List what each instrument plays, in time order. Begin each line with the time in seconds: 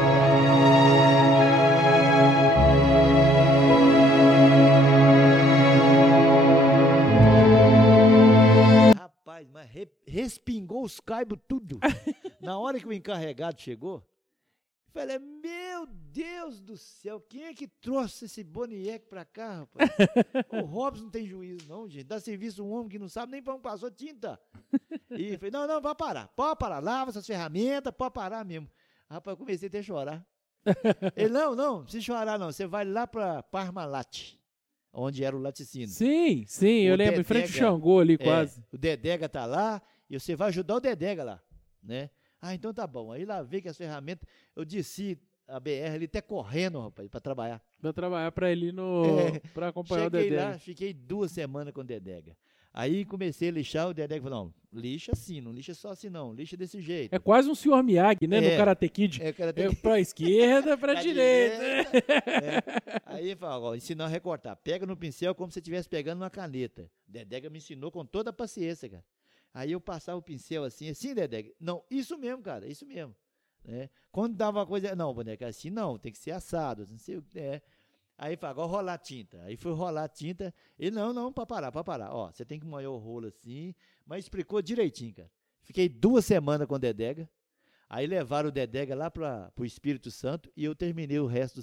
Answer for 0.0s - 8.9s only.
Already playing: cello section C#3, viola section E3 C#4, violin section E4 G#4 C#5, synth texture G#4 C#5 E5, felt piano G#5 A#5
0.24 violin section A#5
1.38 violin section G#5
2.55 double bass section C#2, cello section C#3, viola section E3 C#4, violin section E4 G#4 E5, synth texture G#4 C#5 E5
3.70 felt piano B4 B5
4.87 violin section C#5
7.15 double bass section A1, cello section A2, viola section A3 C4, violin section E4 A4, synth texture A4 C5 E5
8.31 violin section C5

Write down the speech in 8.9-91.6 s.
Rapaz, mas re- respingou os caibos tudo. Na hora que o encarregado chegou, falei, meu Deus do céu, quem é que trouxe esse Boniek pra cá, rapaz? o Robson não tem juízo não, gente. Dá serviço a um homem que não sabe nem pra onde passou tinta. E falei, não, não, pode parar, pode parar, lava essas ferramentas, pode parar mesmo. Rapaz, eu comecei até a chorar. Ele, não, não, não precisa chorar não, você vai lá pra Parmalat, onde era o laticínio. Sim, sim, eu O lembro, em frente ao Dedega. Xangô ali É, quase. o Dedega tá lá e você vai ajudar o Dedega lá, né? Ah, então tá bom. Aí lá vê que as ferramentas, eu desci a BR ali até correndo, rapaz, pra trabalhar. Pra trabalhar pra ele no. É, pra acompanhar Cheguei o Dedé. lá, fiquei duas semanas com o Dedega. Aí comecei a lixar, o Dedega falou, não, lixa assim, não lixa só assim não, lixa desse jeito. É quase um senhor Miyagi, né? No É. Karate Kid. É, cara, É pra esquerda, pra Pra direita. É. Aí ele falou, ó, ensinou a recortar. Pega no pincel como se você estivesse pegando uma caneta. Dedega me ensinou com toda a paciência, cara. Aí eu passava o pincel assim, assim, Dedega. Não, isso mesmo, cara, isso mesmo. Né? Quando dava uma coisa, não, boneca, assim não, tem que ser assado, não sei o que é. Aí falou, agora rolar a tinta. Aí foi rolar a tinta. Ele, não, não, pra parar, pra parar. Ó, você tem que molhar o rolo assim, mas explicou direitinho, cara. Fiquei duas semanas com o Dedega. Aí levaram o Dedega lá para o Espírito Santo e eu terminei o resto do